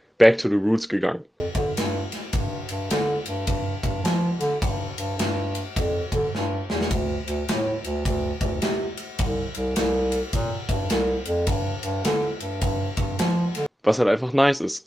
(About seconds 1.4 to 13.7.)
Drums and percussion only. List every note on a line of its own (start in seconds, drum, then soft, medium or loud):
1.55 kick medium
1.55 ride medium
1.77 snare medium
1.77 ride medium
2.12 snare soft
2.12 ride medium
2.33 kick loud
2.33 ride medium
2.69 ride medium
2.90 snare loud
2.90 ride medium
3.26 ride medium
3.47 kick loud
3.47 ride medium
3.83 kick medium
3.83 ride medium
4.05 snare loud
4.05 ride medium
4.41 snare soft
4.41 ride medium
4.62 kick loud
4.62 ride loud
4.98 ride medium
5.19 snare loud
5.19 ride medium
5.55 ride medium
5.76 kick loud
5.76 ride medium
6.12 kick medium
6.12 ride medium
6.35 snare medium
6.70 snare medium
6.81 snare medium
6.91 kick loud
6.91 ride medium
7.28 ride medium
7.49 snare loud
7.49 ride medium
7.84 ride medium
8.05 kick loud
8.05 ride medium
8.41 kick medium
8.41 ride medium
8.62 snare medium
8.62 ride medium
8.97 ride medium
9.19 kick loud
9.19 ride medium
9.55 ride medium
9.76 snare loud
9.76 ride medium
10.12 ride medium
10.33 kick loud
10.33 ride medium
10.69 kick medium
10.69 ride medium
10.90 snare loud
10.90 ride medium
11.25 ride medium
11.47 kick loud
11.47 ride medium
11.83 ride medium
12.05 snare loud
12.05 ride medium
12.40 ride medium
12.61 kick loud
12.61 ride medium
12.97 kick medium
12.97 ride medium
13.19 snare loud
13.19 ride medium
13.55 snare soft
13.55 ride medium